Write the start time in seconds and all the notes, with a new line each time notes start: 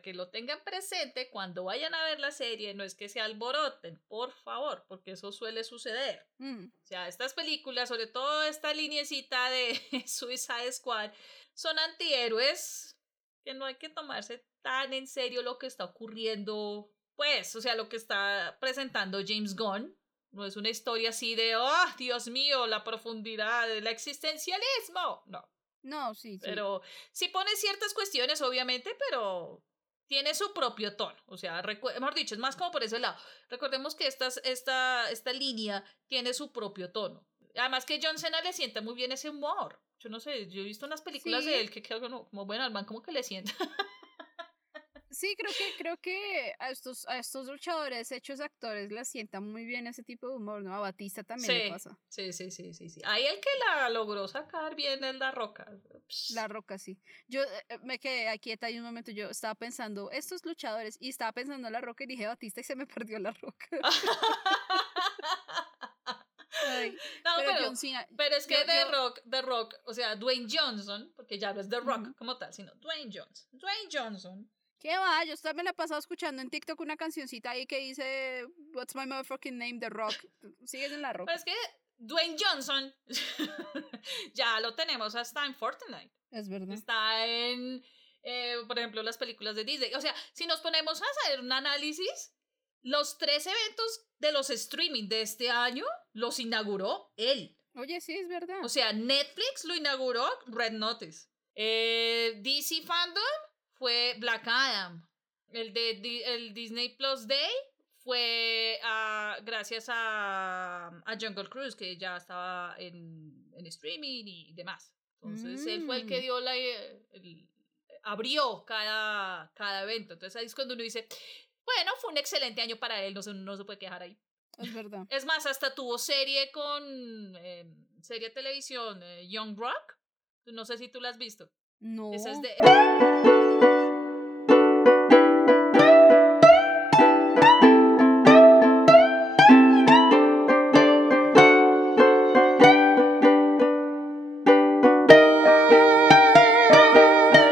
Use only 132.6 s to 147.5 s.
132.63 D4 F#4 A4 B4 A5
133.00 D4 F#4 B4
133.24 D4 F#4 A4 B4
133.61 D4 F#4 B4
134.49 D4 F#4 A4 B4
134.86 D4 F#4 B4
135.10 D4 E4 G4 B4
135.48 D4 E4 B4
135.74 D4 E4 G4 B4
135.79 E5
136.10 D4 E4 B4
136.42 G5
136.93 A5
136.98 D4 E4 G4 B4
137.36 D4 E4 B4
137.42 B5
137.61 C4 E4 G4 A4
137.99 C4 E4 A4
138.25 C4 E4 G4 A4 E5
138.62 C4 E4 A4
138.88 G5
139.39 A5
139.49 C4 E4 G4 A4
139.87 C4 E4 A4 B5
140.11 D4 G4 A4 C5
140.48 D4 G4 C5
140.73 D4 G4 A4 C5 D5
141.10 D4 G4 C5
141.35 D4 F#4 A4 C5 F#5
141.97 D4 F#4 A4 C5
142.35 D4 F#4 C5
142.60 D4 G4 B4 G5
142.97 D4 B4
143.22 D4 G4 B4
143.59 D4 B4
144.46 D4 G4 B4
144.83 D4 F#4 B4
145.08 D#4 G4 A#4 D#5
145.45 D#4 G4 D#5
145.70 D#4 G4 A#4 D#5
146.10 G5
146.35 F5
146.70 D#4 G4 D#5
146.94 D#4 G4 A#4 D#5
147.32 D#4 G4 D5